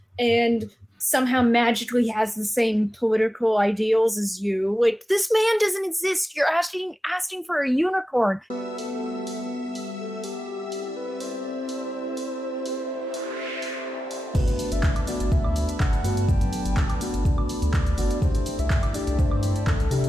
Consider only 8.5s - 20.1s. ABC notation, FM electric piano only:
X:1
M:4/4
L:1/8
Q:"Swing 16ths" 1/4=124
K:G
V:1 name="FM electric piano"
z8 | z8 | z8 | [A,B,DF]3 [A,B,DF]4 [A,B,DF] |
[F,A,B,D]3 [A,B,DF]4 [A,B,DF] | [A,DEG]3 [A,DEG]4 [A,DEG] |]